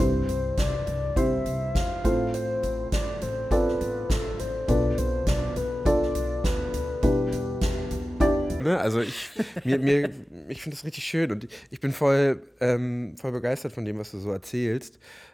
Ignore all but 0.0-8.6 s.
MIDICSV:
0, 0, Header, 1, 5, 480
1, 0, Start_track
1, 0, Tempo, 586510
1, 1913, Time_signature, 4, 2, 24, 8
1, 7038, End_track
2, 0, Start_track
2, 0, Title_t, "Soft synth lead"
2, 0, Program_c, 0, 80
2, 0, Note_on_c, 0, 72, 103
2, 480, Note_on_c, 0, 74, 90
2, 493, Note_off_c, 0, 72, 0
2, 960, Note_on_c, 0, 76, 99
2, 973, Note_off_c, 0, 74, 0
2, 1439, Note_on_c, 0, 77, 109
2, 1451, Note_off_c, 0, 76, 0
2, 1914, Note_off_c, 0, 77, 0
2, 1919, Note_on_c, 0, 72, 103
2, 2363, Note_off_c, 0, 72, 0
2, 2399, Note_on_c, 0, 74, 88
2, 2620, Note_off_c, 0, 74, 0
2, 2639, Note_on_c, 0, 72, 87
2, 2880, Note_on_c, 0, 71, 100
2, 2893, Note_off_c, 0, 72, 0
2, 3363, Note_on_c, 0, 69, 95
2, 3376, Note_off_c, 0, 71, 0
2, 3600, Note_on_c, 0, 72, 85
2, 3613, Note_off_c, 0, 69, 0
2, 3838, Note_on_c, 0, 74, 97
2, 3850, Note_off_c, 0, 72, 0
2, 4076, Note_off_c, 0, 74, 0
2, 4079, Note_on_c, 0, 72, 91
2, 4300, Note_off_c, 0, 72, 0
2, 4319, Note_on_c, 0, 74, 92
2, 4559, Note_on_c, 0, 71, 83
2, 4571, Note_off_c, 0, 74, 0
2, 4800, Note_on_c, 0, 74, 104
2, 4812, Note_off_c, 0, 71, 0
2, 5271, Note_off_c, 0, 74, 0
2, 5276, Note_on_c, 0, 71, 93
2, 5756, Note_on_c, 0, 67, 84
2, 5768, Note_off_c, 0, 71, 0
2, 6716, Note_off_c, 0, 67, 0
2, 7038, End_track
3, 0, Start_track
3, 0, Title_t, "Upright piano"
3, 0, Program_c, 1, 0
3, 0, Control_c, 1, 64, 127
3, 0, Note_on_c, 1, 43, 50
3, 0, Note_on_c, 1, 60, 58
3, 0, Note_on_c, 1, 64, 53
3, 0, Note_on_c, 1, 67, 51
3, 0, Note_on_c, 1, 72, 69
3, 5, Control_c, 1, 64, 0
3, 163, Control_c, 1, 64, 127
3, 682, Note_off_c, 1, 43, 0
3, 890, Note_off_c, 1, 60, 0
3, 891, Note_off_c, 1, 64, 0
3, 893, Note_off_c, 1, 67, 0
3, 894, Note_off_c, 1, 72, 0
3, 950, Note_on_c, 1, 60, 66
3, 953, Note_on_c, 1, 64, 58
3, 956, Note_on_c, 1, 67, 59
3, 958, Note_on_c, 1, 72, 72
3, 1659, Note_off_c, 1, 60, 0
3, 1665, Note_off_c, 1, 72, 0
3, 1672, Note_on_c, 1, 60, 64
3, 1673, Note_off_c, 1, 64, 0
3, 1673, Note_on_c, 1, 65, 59
3, 1674, Note_on_c, 1, 45, 53
3, 1674, Note_on_c, 1, 69, 58
3, 1675, Note_off_c, 1, 67, 0
3, 1677, Note_on_c, 1, 72, 72
3, 1683, Control_c, 1, 64, 0
3, 1840, Control_c, 1, 64, 127
3, 2361, Note_off_c, 1, 45, 0
3, 2570, Note_off_c, 1, 60, 0
3, 2571, Note_off_c, 1, 65, 0
3, 2571, Note_off_c, 1, 69, 0
3, 2573, Note_off_c, 1, 72, 0
3, 2872, Note_on_c, 1, 60, 63
3, 2874, Note_on_c, 1, 65, 61
3, 2875, Note_on_c, 1, 69, 62
3, 2880, Note_on_c, 1, 74, 72
3, 3770, Note_off_c, 1, 60, 0
3, 3771, Note_off_c, 1, 65, 0
3, 3772, Note_off_c, 1, 69, 0
3, 3774, Note_off_c, 1, 74, 0
3, 3830, Note_on_c, 1, 62, 57
3, 3834, Note_on_c, 1, 65, 52
3, 3835, Note_on_c, 1, 47, 49
3, 3835, Note_on_c, 1, 69, 54
3, 3838, Note_on_c, 1, 71, 65
3, 3845, Control_c, 1, 64, 0
3, 3992, Control_c, 1, 64, 127
3, 4522, Note_off_c, 1, 47, 0
3, 4729, Note_off_c, 1, 62, 0
3, 4732, Note_off_c, 1, 65, 0
3, 4732, Note_off_c, 1, 69, 0
3, 4734, Note_off_c, 1, 71, 0
3, 4791, Note_on_c, 1, 62, 63
3, 4792, Note_on_c, 1, 65, 59
3, 4796, Note_on_c, 1, 69, 62
3, 4797, Note_on_c, 1, 74, 71
3, 5690, Note_off_c, 1, 62, 0
3, 5691, Note_off_c, 1, 65, 0
3, 5693, Note_off_c, 1, 69, 0
3, 5693, Note_off_c, 1, 74, 0
3, 5750, Note_on_c, 1, 62, 64
3, 5754, Note_on_c, 1, 47, 54
3, 5754, Note_on_c, 1, 64, 56
3, 5754, Note_on_c, 1, 67, 53
3, 5757, Note_on_c, 1, 71, 68
3, 5763, Control_c, 1, 64, 0
3, 5927, Control_c, 1, 64, 127
3, 6442, Note_off_c, 1, 47, 0
3, 6650, Note_off_c, 1, 62, 0
3, 6652, Note_off_c, 1, 64, 0
3, 6652, Note_off_c, 1, 67, 0
3, 6654, Note_off_c, 1, 71, 0
3, 6712, Note_on_c, 1, 62, 77
3, 6715, Note_on_c, 1, 64, 67
3, 6718, Note_on_c, 1, 67, 71
3, 6720, Note_on_c, 1, 74, 83
3, 7038, Note_off_c, 1, 62, 0
3, 7038, Note_off_c, 1, 64, 0
3, 7038, Note_off_c, 1, 67, 0
3, 7038, Note_off_c, 1, 74, 0
3, 7038, End_track
4, 0, Start_track
4, 0, Title_t, "Upright bass"
4, 0, Program_c, 2, 32
4, 0, Note_on_c, 2, 36, 90
4, 190, Note_off_c, 2, 36, 0
4, 232, Note_on_c, 2, 36, 76
4, 429, Note_off_c, 2, 36, 0
4, 471, Note_on_c, 2, 36, 70
4, 669, Note_off_c, 2, 36, 0
4, 714, Note_on_c, 2, 36, 81
4, 910, Note_off_c, 2, 36, 0
4, 952, Note_on_c, 2, 36, 91
4, 1149, Note_off_c, 2, 36, 0
4, 1192, Note_on_c, 2, 36, 82
4, 1389, Note_off_c, 2, 36, 0
4, 1433, Note_on_c, 2, 40, 73
4, 1674, Note_on_c, 2, 33, 78
4, 1686, Note_off_c, 2, 40, 0
4, 2067, Note_off_c, 2, 33, 0
4, 2151, Note_on_c, 2, 33, 83
4, 2349, Note_off_c, 2, 33, 0
4, 2392, Note_on_c, 2, 33, 79
4, 2589, Note_off_c, 2, 33, 0
4, 2635, Note_on_c, 2, 33, 85
4, 2831, Note_off_c, 2, 33, 0
4, 2871, Note_on_c, 2, 33, 90
4, 3069, Note_off_c, 2, 33, 0
4, 3115, Note_on_c, 2, 33, 79
4, 3311, Note_off_c, 2, 33, 0
4, 3352, Note_on_c, 2, 33, 78
4, 3549, Note_off_c, 2, 33, 0
4, 3596, Note_on_c, 2, 33, 68
4, 3792, Note_off_c, 2, 33, 0
4, 3832, Note_on_c, 2, 35, 99
4, 4030, Note_off_c, 2, 35, 0
4, 4076, Note_on_c, 2, 35, 83
4, 4272, Note_off_c, 2, 35, 0
4, 4311, Note_on_c, 2, 35, 87
4, 4509, Note_off_c, 2, 35, 0
4, 4554, Note_on_c, 2, 35, 79
4, 4751, Note_off_c, 2, 35, 0
4, 4791, Note_on_c, 2, 35, 95
4, 4989, Note_off_c, 2, 35, 0
4, 5033, Note_on_c, 2, 35, 77
4, 5231, Note_off_c, 2, 35, 0
4, 5272, Note_on_c, 2, 38, 78
4, 5470, Note_off_c, 2, 38, 0
4, 5511, Note_on_c, 2, 38, 81
4, 5709, Note_off_c, 2, 38, 0
4, 5753, Note_on_c, 2, 40, 94
4, 5951, Note_off_c, 2, 40, 0
4, 5994, Note_on_c, 2, 40, 86
4, 6191, Note_off_c, 2, 40, 0
4, 6232, Note_on_c, 2, 40, 74
4, 6430, Note_off_c, 2, 40, 0
4, 6475, Note_on_c, 2, 40, 83
4, 6672, Note_off_c, 2, 40, 0
4, 6713, Note_on_c, 2, 40, 90
4, 6911, Note_off_c, 2, 40, 0
4, 6957, Note_on_c, 2, 40, 82
4, 7038, Note_off_c, 2, 40, 0
4, 7038, End_track
5, 0, Start_track
5, 0, Title_t, "Drums"
5, 234, Note_on_c, 9, 42, 59
5, 316, Note_off_c, 9, 42, 0
5, 469, Note_on_c, 9, 42, 81
5, 471, Note_on_c, 9, 38, 93
5, 472, Note_on_c, 9, 36, 91
5, 551, Note_off_c, 9, 42, 0
5, 553, Note_off_c, 9, 38, 0
5, 554, Note_off_c, 9, 36, 0
5, 711, Note_on_c, 9, 42, 55
5, 793, Note_off_c, 9, 42, 0
5, 952, Note_on_c, 9, 36, 90
5, 955, Note_on_c, 9, 42, 67
5, 1033, Note_off_c, 9, 36, 0
5, 1037, Note_off_c, 9, 42, 0
5, 1192, Note_on_c, 9, 42, 54
5, 1274, Note_off_c, 9, 42, 0
5, 1432, Note_on_c, 9, 38, 87
5, 1433, Note_on_c, 9, 36, 92
5, 1435, Note_on_c, 9, 42, 73
5, 1514, Note_off_c, 9, 38, 0
5, 1515, Note_off_c, 9, 36, 0
5, 1517, Note_off_c, 9, 42, 0
5, 1674, Note_on_c, 9, 36, 92
5, 1675, Note_on_c, 9, 42, 66
5, 1755, Note_off_c, 9, 36, 0
5, 1757, Note_off_c, 9, 42, 0
5, 1913, Note_on_c, 9, 42, 75
5, 1995, Note_off_c, 9, 42, 0
5, 2154, Note_on_c, 9, 42, 53
5, 2236, Note_off_c, 9, 42, 0
5, 2390, Note_on_c, 9, 42, 78
5, 2392, Note_on_c, 9, 36, 90
5, 2392, Note_on_c, 9, 38, 91
5, 2472, Note_off_c, 9, 42, 0
5, 2474, Note_off_c, 9, 36, 0
5, 2474, Note_off_c, 9, 38, 0
5, 2631, Note_on_c, 9, 42, 58
5, 2713, Note_off_c, 9, 42, 0
5, 2871, Note_on_c, 9, 36, 88
5, 2875, Note_on_c, 9, 42, 73
5, 2953, Note_off_c, 9, 36, 0
5, 2957, Note_off_c, 9, 42, 0
5, 3009, Note_on_c, 9, 38, 30
5, 3091, Note_off_c, 9, 38, 0
5, 3116, Note_on_c, 9, 42, 54
5, 3198, Note_off_c, 9, 42, 0
5, 3353, Note_on_c, 9, 36, 101
5, 3353, Note_on_c, 9, 38, 96
5, 3356, Note_on_c, 9, 42, 73
5, 3435, Note_off_c, 9, 36, 0
5, 3435, Note_off_c, 9, 38, 0
5, 3438, Note_off_c, 9, 42, 0
5, 3596, Note_on_c, 9, 42, 67
5, 3677, Note_off_c, 9, 42, 0
5, 3833, Note_on_c, 9, 36, 92
5, 3833, Note_on_c, 9, 42, 76
5, 3915, Note_off_c, 9, 36, 0
5, 3915, Note_off_c, 9, 42, 0
5, 4073, Note_on_c, 9, 42, 58
5, 4073, Note_on_c, 9, 43, 56
5, 4155, Note_off_c, 9, 42, 0
5, 4155, Note_off_c, 9, 43, 0
5, 4309, Note_on_c, 9, 42, 82
5, 4311, Note_on_c, 9, 36, 91
5, 4311, Note_on_c, 9, 38, 98
5, 4391, Note_off_c, 9, 42, 0
5, 4393, Note_off_c, 9, 36, 0
5, 4393, Note_off_c, 9, 38, 0
5, 4550, Note_on_c, 9, 42, 59
5, 4552, Note_on_c, 9, 43, 58
5, 4632, Note_off_c, 9, 42, 0
5, 4634, Note_off_c, 9, 43, 0
5, 4790, Note_on_c, 9, 36, 94
5, 4795, Note_on_c, 9, 42, 72
5, 4872, Note_off_c, 9, 36, 0
5, 4877, Note_off_c, 9, 42, 0
5, 4927, Note_on_c, 9, 38, 30
5, 5009, Note_off_c, 9, 38, 0
5, 5032, Note_on_c, 9, 42, 60
5, 5033, Note_on_c, 9, 43, 51
5, 5114, Note_off_c, 9, 42, 0
5, 5115, Note_off_c, 9, 43, 0
5, 5271, Note_on_c, 9, 38, 89
5, 5272, Note_on_c, 9, 36, 98
5, 5274, Note_on_c, 9, 42, 70
5, 5353, Note_off_c, 9, 38, 0
5, 5354, Note_off_c, 9, 36, 0
5, 5356, Note_off_c, 9, 42, 0
5, 5513, Note_on_c, 9, 42, 66
5, 5595, Note_off_c, 9, 42, 0
5, 5750, Note_on_c, 9, 42, 73
5, 5753, Note_on_c, 9, 36, 90
5, 5832, Note_off_c, 9, 42, 0
5, 5835, Note_off_c, 9, 36, 0
5, 5992, Note_on_c, 9, 42, 58
5, 6074, Note_off_c, 9, 42, 0
5, 6230, Note_on_c, 9, 42, 83
5, 6232, Note_on_c, 9, 38, 98
5, 6233, Note_on_c, 9, 36, 90
5, 6311, Note_off_c, 9, 42, 0
5, 6313, Note_off_c, 9, 38, 0
5, 6315, Note_off_c, 9, 36, 0
5, 6471, Note_on_c, 9, 42, 59
5, 6473, Note_on_c, 9, 43, 57
5, 6553, Note_off_c, 9, 42, 0
5, 6555, Note_off_c, 9, 43, 0
5, 6713, Note_on_c, 9, 36, 94
5, 6715, Note_on_c, 9, 42, 73
5, 6794, Note_off_c, 9, 36, 0
5, 6797, Note_off_c, 9, 42, 0
5, 6953, Note_on_c, 9, 42, 53
5, 6954, Note_on_c, 9, 43, 50
5, 7035, Note_off_c, 9, 42, 0
5, 7036, Note_off_c, 9, 43, 0
5, 7038, End_track
0, 0, End_of_file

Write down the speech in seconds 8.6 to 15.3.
Ne? Also ich, mir, mir, ich finde das richtig schön und ich bin voll, ähm, voll begeistert von dem, was du so erzählst